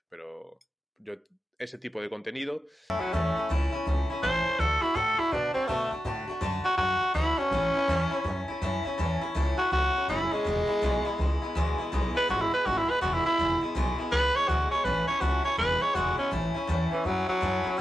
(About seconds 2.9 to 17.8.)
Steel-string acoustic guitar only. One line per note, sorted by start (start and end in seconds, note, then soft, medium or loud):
2.90 3.00 C#4 medium
2.99 3.13 A3 soft
2.99 3.13 C#4 soft
2.99 3.13 E4 medium
3.13 3.36 A2 medium
3.13 3.37 E3 medium
3.13 3.37 A3 medium
3.13 3.36 C#4 medium
3.13 3.34 E4 medium
3.36 3.49 A3 soft
3.36 3.50 C#4 medium
3.36 3.49 E4 medium
3.49 3.73 A2 medium
3.49 3.73 E3 medium
3.49 3.73 A3 medium
3.49 3.73 C#4 medium
3.49 3.71 E4 medium
3.72 3.86 A3 medium
3.72 3.87 C#4 medium
3.72 3.86 E4 medium
3.86 4.09 E3 medium
3.86 4.10 A3 medium
3.86 4.10 C#4 medium
3.86 4.09 E4 medium
4.10 4.23 A3 soft
4.10 4.23 C#4 medium
4.10 4.23 E4 medium
4.23 4.46 A2 medium
4.23 4.46 E3 medium
4.23 4.47 A3 medium
4.23 4.46 C#4 medium
4.23 4.44 E4 medium
4.45 4.59 A3 soft
4.45 4.60 C#4 medium
4.45 4.59 E4 medium
4.59 4.83 D3 medium
4.59 4.83 A3 medium
4.59 4.83 D4 medium
4.59 4.81 F#4 medium
4.82 4.95 A3 soft
4.82 4.96 D4 medium
4.82 4.96 F#4 medium
4.95 5.19 D3 medium
4.95 5.19 A3 medium
4.95 5.19 D4 medium
4.95 5.17 F#4 medium
5.19 5.32 A3 soft
5.19 5.33 D4 soft
5.19 5.32 F#4 medium
5.32 5.55 D3 medium
5.32 5.56 A3 medium
5.32 5.55 D4 medium
5.32 5.53 F#4 medium
5.54 5.67 A3 soft
5.54 5.68 D4 soft
5.54 5.68 F#4 medium
5.68 5.92 D3 medium
5.68 5.92 A3 medium
5.68 5.91 D4 medium
5.68 5.90 F#4 medium
5.91 6.04 A3 soft
5.91 6.05 D4 medium
5.91 6.05 F#4 medium
6.05 6.29 D3 medium
6.05 6.29 A3 medium
6.05 6.28 D4 medium
6.05 6.26 F#4 loud
6.27 6.41 A3 medium
6.27 6.41 D4 medium
6.27 6.42 F#4 medium
6.41 6.65 D3 medium
6.41 6.65 A3 medium
6.41 6.65 D4 loud
6.41 6.63 F#4 loud
6.64 6.78 A3 soft
6.64 6.79 D4 medium
6.64 6.78 F#4 medium
6.77 7.02 D3 medium
6.77 7.02 A3 medium
6.77 7.01 D4 medium
6.77 6.99 F#4 medium
7.00 7.14 A3 soft
7.00 7.15 D4 soft
7.00 7.15 F#4 medium
7.14 7.38 D3 medium
7.14 7.39 A3 medium
7.14 7.39 D4 medium
7.14 7.36 F#4 medium
7.38 7.51 A3 medium
7.38 7.53 D4 medium
7.38 7.52 F#4 medium
7.51 7.75 A2 medium
7.51 7.75 E3 medium
7.51 7.76 A3 medium
7.51 7.75 C#4 medium
7.51 7.73 E4 medium
7.74 7.88 A3 soft
7.74 7.89 C#4 medium
7.74 7.88 E4 medium
7.88 8.12 A2 medium
7.88 8.12 E3 medium
7.88 8.13 A3 medium
7.88 8.12 C#4 loud
7.88 8.10 E4 loud
8.11 8.24 A3 medium
8.11 8.25 C#4 medium
8.11 8.25 E4 medium
8.24 8.48 E3 medium
8.24 8.49 A3 medium
8.24 8.49 C#4 medium
8.24 8.47 E4 medium
8.48 8.62 A3 medium
8.48 8.62 C#4 medium
8.48 8.62 E4 medium
8.62 8.85 A2 medium
8.62 8.85 E3 medium
8.62 8.86 A3 loud
8.62 8.85 C#4 medium
8.62 8.84 E4 loud
8.85 8.98 A3 medium
8.85 8.98 C#4 medium
8.85 8.98 E4 medium
8.98 9.22 A2 medium
8.98 9.22 E3 medium
8.98 9.22 A3 medium
8.98 9.22 C#4 medium
8.98 9.20 E4 medium
9.21 9.35 A3 medium
9.21 9.35 C#4 medium
9.21 9.35 E4 medium
9.35 9.58 A2 loud
9.35 9.59 E3 medium
9.35 9.59 A3 loud
9.35 9.58 C#4 medium
9.35 9.56 E4 loud
9.58 9.71 A3 soft
9.58 9.72 C#4 soft
9.58 9.71 E4 medium
9.71 9.95 E3 medium
9.71 9.95 A3 medium
9.71 9.96 C#4 medium
9.71 9.94 E4 medium
9.95 10.08 A3 soft
9.95 10.09 C#4 medium
9.95 10.08 E4 medium
10.08 10.32 A2 medium
10.08 10.32 E3 medium
10.08 10.33 A3 medium
10.08 10.32 C#4 medium
10.08 10.30 E4 medium
10.31 10.46 A3 soft
10.31 10.46 C#4 medium
10.31 10.45 E4 medium
10.45 10.68 E2 medium
10.45 10.69 B2 medium
10.45 10.69 E3 medium
10.45 10.69 G#3 medium
10.45 10.68 B3 medium
10.45 10.67 E4 medium
10.68 10.81 E3 soft
10.68 10.82 G#3 medium
10.68 10.82 B3 medium
10.68 10.82 E4 medium
10.82 11.05 E2 medium
10.82 11.05 B2 medium
10.82 11.06 E3 medium
10.82 11.06 G#3 medium
10.82 11.05 B3 loud
10.82 11.04 E4 loud
11.05 11.17 E3 medium
11.05 11.19 G#3 medium
11.05 11.19 B3 medium
11.05 11.18 E4 medium
11.18 11.42 E3 medium
11.18 11.43 G#3 medium
11.18 11.42 B3 medium
11.18 11.41 E4 medium
11.42 11.55 E3 medium
11.42 11.56 G#3 medium
11.42 11.56 B3 medium
11.42 11.55 E4 medium
11.55 11.79 E2 loud
11.55 11.79 B2 loud
11.55 11.79 E3 loud
11.55 11.79 G#3 loud
11.55 11.78 B3 loud
11.55 11.77 E4 medium
11.78 11.92 E3 medium
11.78 11.92 G#3 medium
11.78 11.92 B3 medium
11.78 11.92 E4 medium
11.92 12.15 E2 medium
11.92 12.16 B2 medium
11.92 12.16 E3 medium
11.92 12.16 G#3 medium
11.92 12.15 B3 medium
11.92 12.14 E4 medium
12.15 12.28 E3 soft
12.15 12.29 G#3 medium
12.15 12.29 B3 medium
12.15 12.28 E4 medium
12.28 12.52 E2 medium
12.28 12.52 B2 medium
12.28 12.53 E3 medium
12.28 12.53 G#3 medium
12.28 12.52 B3 medium
12.28 12.50 E4 medium
12.51 12.63 E3 soft
12.51 12.64 G#3 medium
12.51 12.65 B3 medium
12.51 12.65 E4 medium
12.64 12.88 E3 medium
12.64 12.89 G#3 medium
12.64 12.88 B3 medium
12.64 12.87 E4 medium
12.88 13.01 E3 soft
12.88 13.02 G#3 soft
12.88 13.02 B3 soft
12.88 13.02 E4 medium
13.01 13.25 E2 medium
13.01 13.25 B2 medium
13.01 13.26 E3 medium
13.01 13.26 G#3 medium
13.01 13.25 B3 medium
13.01 13.23 E4 medium
13.24 13.38 E3 soft
13.24 13.39 G#3 soft
13.24 13.39 B3 medium
13.24 13.38 E4 medium
13.39 13.62 E2 medium
13.39 13.63 B2 medium
13.39 13.63 E3 medium
13.39 13.63 G#3 medium
13.39 13.62 B3 medium
13.39 13.60 E4 medium
13.61 13.75 E3 soft
13.61 13.75 G#3 medium
13.61 13.76 B3 medium
13.61 13.75 E4 medium
13.75 13.99 E2 medium
13.75 13.99 B2 medium
13.75 13.99 E3 medium
13.75 13.99 G#3 loud
13.75 13.99 B3 loud
13.75 13.97 E4 loud
13.99 14.10 E3 medium
13.99 14.11 G#3 medium
13.99 14.13 B3 medium
13.99 14.12 E4 medium
14.11 14.35 E3 medium
14.11 14.36 G#3 medium
14.11 14.35 B3 medium
14.11 14.34 E4 medium
14.35 14.49 E3 soft
14.35 14.49 G#3 medium
14.35 14.49 B3 medium
14.35 14.49 E4 medium
14.49 14.72 E2 medium
14.49 14.72 B2 medium
14.49 14.73 E3 medium
14.49 14.73 G#3 medium
14.49 14.72 B3 medium
14.49 14.71 E4 medium
14.72 14.84 E3 soft
14.72 14.86 G#3 medium
14.72 14.86 B3 medium
14.72 14.85 E4 medium
14.85 15.09 A2 medium
14.85 15.09 E3 medium
14.85 15.09 A3 medium
14.85 15.08 C#4 medium
14.85 15.07 E4 medium
15.08 15.21 A3 medium
15.08 15.21 C#4 medium
15.08 15.22 E4 medium
15.21 15.45 A2 medium
15.21 15.45 E3 medium
15.21 15.45 A3 medium
15.21 15.45 C#4 medium
15.21 15.43 E4 medium
15.44 15.58 A3 soft
15.44 15.59 C#4 medium
15.44 15.58 E4 medium
15.57 15.81 E3 medium
15.57 15.82 G#3 medium
15.57 15.81 B3 medium
15.57 15.80 E4 medium
15.81 15.95 E3 soft
15.81 15.95 G#3 soft
15.81 15.95 B3 medium
15.81 15.95 E4 medium
15.95 16.19 E2 medium
15.95 16.19 B2 medium
15.95 16.19 E3 medium
15.95 16.19 G#3 medium
15.95 16.18 B3 medium
15.95 16.17 E4 loud
16.18 16.30 E3 soft
16.18 16.32 G#3 medium
16.18 16.32 B3 medium
16.18 16.32 E4 medium
16.31 16.55 A2 medium
16.31 16.55 E3 medium
16.31 16.55 A3 medium
16.31 16.55 C#4 medium
16.31 16.53 E4 medium
16.54 16.68 A3 soft
16.54 16.68 C#4 medium
16.54 16.68 E4 medium
16.67 16.91 A2 medium
16.67 16.92 E3 medium
16.67 16.92 A3 medium
16.67 16.92 C#4 medium
16.67 16.90 E4 loud
16.91 17.04 A3 soft
16.91 17.05 C#4 medium
16.91 17.05 E4 soft
17.03 17.28 E3 medium
17.03 17.28 A3 medium
17.03 17.27 C#4 medium
17.03 17.25 E4 medium
17.27 17.41 A3 soft
17.27 17.41 C#4 soft
17.27 17.41 E4 medium
17.41 17.65 A2 medium
17.41 17.65 E3 medium
17.41 17.65 A3 medium
17.41 17.64 C#4 medium
17.41 17.62 E4 loud
17.63 17.77 A3 soft
17.63 17.78 C#4 medium
17.63 17.78 E4 medium
17.77 17.80 A2 medium